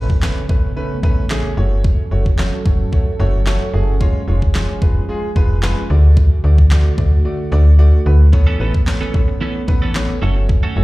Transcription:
Already playing: fm bass A1, analog synth pad C#3 A3 B3, grand piano A3 C#4 B4, impact
0.10 kick
0.22 grand piano A3 C#4 B4, snare, clap
0.49 fm bass A1, grand piano A3 C#4 B4, kick
0.76 grand piano A3 C#4 B4
1.03 fm bass A1, grand piano A3 C#4 B4, kick
1.30 grand piano A3 C#4 G#4, snare, clap
1.57 fm bass F#1, analog synth pad F#3 C#4 A4, grand piano A3 F#4 C#5
1.84 kick
2.11 fm bass F#1, grand piano A3 F#4 C#5
2.26 kick
2.38 grand piano A3 F#4 C#5, snare, clap
2.65 fm bass F#1, grand piano A3 F#4 C#5, kick
2.92 grand piano A3 F#4 C#5, kick
3.19 fm bass F#1, grand piano A3 F#4 C#5
3.46 grand piano A3 F#4 C#5 C#6, snare, clap
3.73 fm bass F#1, grand piano A3 F#4 G#4 F#5
4.00 analog synth pad F3 G#4, grand piano G#3 F4 C#5, kick
4.28 fm bass F1, grand piano G#3 F4 C#5
4.42 kick
4.54 grand piano G#3 F4 C#5, snare, clap
4.82 fm bass F1, grand piano G#3 F4 B4, kick
5.09 grand piano G#3 F4 G#4
5.36 fm bass F1, grand piano G#3 F4 B4, kick
5.63 grand piano G#3 F4 B4, snare, clap
5.90 fm bass D2, analog synth pad D3 A3 F#4, grand piano A3 F#4 D5
6.17 kick
6.44 fm bass D2, grand piano A3 F#4 D5
6.58 kick
6.71 grand piano A3 F#4 D5, snare, clap
6.98 fm bass D2, grand piano A3 F#4 D5, kick
7.25 grand piano A3 F#4 D5
7.51 fm bass D2, grand piano A3 F#4 D5
7.79 grand piano A3 F#4 D5
8.06 fm bass D2, grand piano A3 F#4 B4
8.33 grand piano B3 A4 C#5, analog synth pad B3 C#4, muted clean electric guitar stroke, kick
8.47 clean electric guitar E3 B3 C#4 A4
8.59 fm bass A1, clean electric guitar E3 B3 C#4 A4, grand piano B3 A4 B4
8.74 muted clean electric guitar stroke, kick
8.87 grand piano B3 A4 C#5, muted clean electric guitar stroke, snare, clap
9.01 clean electric guitar E3 B3 C#4 A4
9.14 fm bass A1, grand piano B3 A4 C#5, muted clean electric guitar stroke, kick
9.28 muted clean electric guitar stroke
9.41 clean electric guitar E3 B3 C#4 A4, grand piano B3 A4 C#5
9.55 muted clean electric guitar stroke
9.68 fm bass A1, grand piano B3 A4 B4, muted clean electric guitar stroke, kick
9.82 clean electric guitar E3 B3 C#4 A4
9.95 grand piano B3 A4 C#5, snare, clap
10.09 muted clean electric guitar stroke
10.22 fm bass F#1, analog synth pad F#3 A4, clean electric guitar A3 C#4 F#4 A4, grand piano A3 F#4 C#5
10.36 muted clean electric guitar stroke
10.49 muted clean electric guitar stroke, kick
10.63 clean electric guitar A3 C#4 F#4 A4
10.76 fm bass F#1, clean electric guitar A3 C#4 F#4 A4, grand piano A3 F#4 C#5

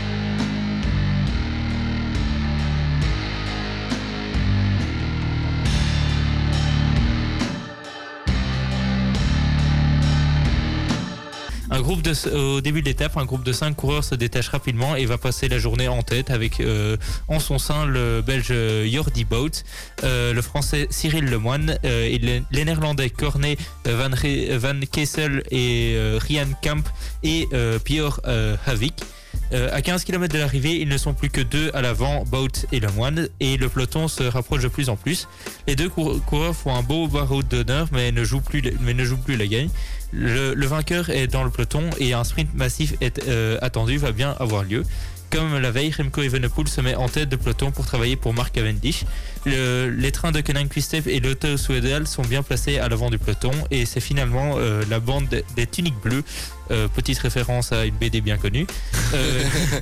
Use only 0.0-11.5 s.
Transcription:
Already playing: picked electric bass G#1, distorted electric guitar G#2 D#3 G#3, tonewheel organ G#3 D#4 A#4
0.38 snare, crash
0.83 picked electric bass G1, distorted electric guitar G2 D3 G3, tonewheel organ D4 A4 D5, kick, crash
1.27 picked electric bass D#1, distorted electric guitar D#2 A#2 D#3, tonewheel organ D#4 A#4 F5, kick, crash
1.70 crash
2.15 picked electric bass D1, distorted electric guitar D2 A2 D3, tonewheel organ D4 A4 D5, kick, crash
2.59 crash
3.01 picked electric bass G#1, distorted electric guitar G#2 D#3 G#3, tonewheel organ G#3 D#4, kick, crash
3.06 tonewheel organ A#4
3.46 crash
3.90 snare, crash
4.34 picked electric bass G1, distorted electric guitar G2 D3 G3, tonewheel organ D4 A4 D5, kick, crash
4.77 picked electric bass D#1, distorted electric guitar D#2 A#2 D#3, tonewheel organ D#4 A#4 F5, snare
5.00 high tom
5.22 mid tom
5.43 floor tom
5.65 picked electric bass D1, distorted electric guitar D2 A2 D3, tonewheel organ D4 A4 D5, kick, crash
6.09 crash
6.53 crash
6.96 picked electric bass D#1, distorted electric guitar D#2 A#2 D#3, kick, crash
7.39 snare, crash
7.84 crash
8.27 picked electric bass C2, distorted electric guitar C3 G3 C4, tonewheel organ C4 G4, kick, crash
8.51 snare
8.71 crash
9.15 picked electric bass D1, distorted electric guitar D2 A2 D3, tonewheel organ D4 A4 D5, kick, crash
9.59 crash
10.02 crash
10.45 picked electric bass D#1, distorted electric guitar D#2 A#2 D#3, kick, crash
10.89 snare, crash
11.32 crash

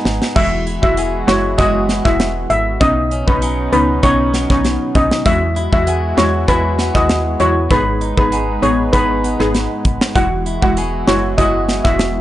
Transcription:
Already playing: clean electric guitar G#2 B3 D#4 G#4, analog synth pad G#3 D#4 B4
0.05 fm bass G#1, snare
0.22 snare
0.36 fm bass E1, clean electric guitar E3, synth pluck G#3 E4 F#4, analog synth pad G#3 E4 F#4, steel pan E5, kick, crash
0.67 clean electric guitar E4, closed hi-hat
0.82 fm bass E1, synth pluck G#3 E4 F#4, steel pan E5, kick
0.97 clean electric guitar B3 E4 G#4, closed hi-hat
1.27 fm bass F#1, synth pluck G#3 E4 F#4, steel pan C#5, cross-stick, snare, closed hi-hat
1.58 fm bass F#1, synth pluck G#3 E4 F#4, clean electric guitar B3 E4 G#4, steel pan D#5, kick, closed hi-hat
1.89 clean electric guitar B3, snare, closed hi-hat
2.05 fm bass E1, synth pluck G#3 E4 F#4, steel pan E5, kick, cross-stick
2.20 cross-stick, snare, closed hi-hat
2.50 fm bass G#1, steel pan E5, closed hi-hat
2.80 fm bass B1, clean electric guitar B2, synth pluck B3 C#4 D#4, analog synth pad B3 C#4 D#4, steel pan D#5, kick, closed hi-hat
3.11 clean electric guitar C#4, closed hi-hat
3.27 fm bass B1, synth pluck B3 C#4 D#4, steel pan B4, kick
3.42 clean electric guitar F#3 C#4 D#4, closed hi-hat
3.72 fm bass C#2, synth pluck B3 C#4 D#4, steel pan B4, closed hi-hat
4.03 fm bass B1, clean electric guitar F#3 C#4 D#4, synth pluck B3 C#4 D#4, steel pan C#5, kick, closed hi-hat
4.34 clean electric guitar F#3, snare, closed hi-hat
4.50 fm bass B1, synth pluck B3 C#4 D#4, steel pan C#5, kick, cross-stick
4.65 snare, closed hi-hat
4.95 fm bass B1, synth pluck B3 C#4 D#4, steel pan D#5, kick, closed hi-hat
5.11 cross-stick, snare
5.26 fm bass E2, synth pluck G#3 E4 F#4, analog synth pad G#3 E4 F#4, steel pan E5, kick, closed hi-hat
5.56 clean electric guitar E4, closed hi-hat
5.72 fm bass E2, synth pluck G#3 E4 F#4, steel pan E5, kick
5.87 clean electric guitar B3 E4 G#4, closed hi-hat
6.17 fm bass E2, synth pluck G#3 E4 F#4, steel pan C#5, cross-stick, snare, closed hi-hat
6.48 fm bass E2, synth pluck G#3 E4 F#4, clean electric guitar B3 E4 G#4, steel pan B4, kick, closed hi-hat
6.79 clean electric guitar B3, snare, closed hi-hat
6.95 fm bass D#2, synth pluck G#3 E4 F#4, steel pan D#5, kick, cross-stick
7.09 cross-stick, snare, closed hi-hat
7.40 fm bass E2, synth pluck G#3 E4 F#4, steel pan C#5, closed hi-hat
7.71 fm bass G#1, clean electric guitar G#2, synth pluck B3 D#4 G#4, analog synth pad D#4 B4, steel pan B4, kick, closed hi-hat
8.01 clean electric guitar D#4, closed hi-hat
8.17 fm bass G#1, synth pluck B3 D#4 G#4, steel pan B4, kick
8.32 clean electric guitar B3 D#4 G#4, closed hi-hat
8.62 fm bass A1, synth pluck B3 D#4 G#4, steel pan C#5, closed hi-hat
8.93 fm bass G#1, synth pluck B3 D#4 G#4, clean electric guitar B3 D#4 G#4, steel pan B4, kick, closed hi-hat
9.24 clean electric guitar B3, closed hi-hat
9.40 fm bass G#1, synth pluck B3 D#4 G#4, cross-stick
9.54 snare, closed hi-hat
9.85 fm bass G#1, kick, closed hi-hat
10.01 cross-stick, snare
10.15 fm bass E1, clean electric guitar E3, synth pluck G#3 E4 F#4, analog synth pad E4 F#4, steel pan F#5, kick, closed hi-hat
10.46 clean electric guitar E4, closed hi-hat
10.62 fm bass E1, synth pluck G#3 E4 F#4, steel pan F#5, kick
10.77 clean electric guitar B3 E4 G#4, closed hi-hat
11.07 fm bass F#1, synth pluck G#3 E4 F#4, steel pan C#5, cross-stick, snare, closed hi-hat
11.38 fm bass F#1, synth pluck G#3 E4 F#4, clean electric guitar B3 E4 G#4, steel pan D#5, kick, closed hi-hat
11.69 clean electric guitar B3, snare, closed hi-hat
11.84 fm bass E1, synth pluck G#3 E4 F#4, steel pan E5, kick, cross-stick
11.99 cross-stick, snare, closed hi-hat

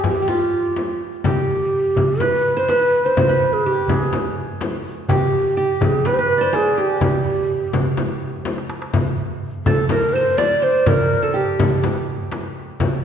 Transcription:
Already playing: qanun G4
0.04 ney G4, frame drum
0.22 qanun G4
0.28 qanun F4, ney F4, frame drum
0.76 frame drum
1.24 ney G4, qanun G4, frame drum, darbuka dum
1.49 darbuka ka
1.61 darbuka ka
1.73 darbuka ka
1.85 darbuka ka
1.96 darbuka dum, frame drum
2.20 ney B4, qanun B4, darbuka tek, frame drum
2.46 darbuka ka
2.57 qanun C5, ney C5
2.69 ney B4, qanun B4, darbuka tek, frame drum
2.81 darbuka ka
3.05 ney C5, qanun C5
3.17 frame drum, darbuka dum
3.29 qanun B4
3.42 darbuka ka
3.53 ney G#4, darbuka ka
3.65 ney G4, qanun G4, darbuka ka
3.77 darbuka ka
3.88 qanun G#4, darbuka dum, frame drum
4.01 darbuka ka
4.13 darbuka tek, frame drum
4.37 darbuka ka
4.61 darbuka tek, frame drum
4.73 darbuka ka
5.09 qanun G4, ney G4, darbuka dum, frame drum
5.33 darbuka ka
5.46 darbuka ka
5.57 qanun G4, darbuka ka
5.70 darbuka ka
5.81 ney G#4, darbuka dum, frame drum
5.93 darbuka ka
6.05 qanun B4, ney B4, darbuka tek, frame drum
6.14 ney C5
6.19 qanun B4, ney B4
6.30 darbuka ka
6.38 qanun C5 D5
6.42 ney C5
6.53 qanun G#4, ney G#4, darbuka tek, frame drum
6.66 darbuka ka
6.78 qanun G4, ney G4
7.01 darbuka dum, frame drum
7.50 darbuka ka
7.73 frame drum, darbuka dum
7.97 darbuka tek, frame drum
8.22 darbuka ka
8.45 darbuka tek, frame drum
8.58 darbuka ka
8.70 darbuka tek
8.82 darbuka ka
8.94 frame drum, darbuka dum
9.19 darbuka ka
9.55 darbuka ka
9.66 ney A4, qanun A4, frame drum, darbuka dum
9.89 ney A#4, qanun A#4, darbuka tek, frame drum
10.08 qanun A#4
10.13 ney C5, qanun C5
10.38 ney D5, qanun D5, darbuka tek, frame drum
10.62 qanun C5, ney C5
10.86 qanun A#4, ney A#4, frame drum, darbuka dum
11.11 darbuka ka
11.23 qanun A4, ney A4
11.34 qanun G4, ney G4
11.47 darbuka ka
11.60 frame drum, darbuka dum
11.84 darbuka tek, frame drum
12.32 darbuka tek, frame drum
12.80 darbuka dum, frame drum

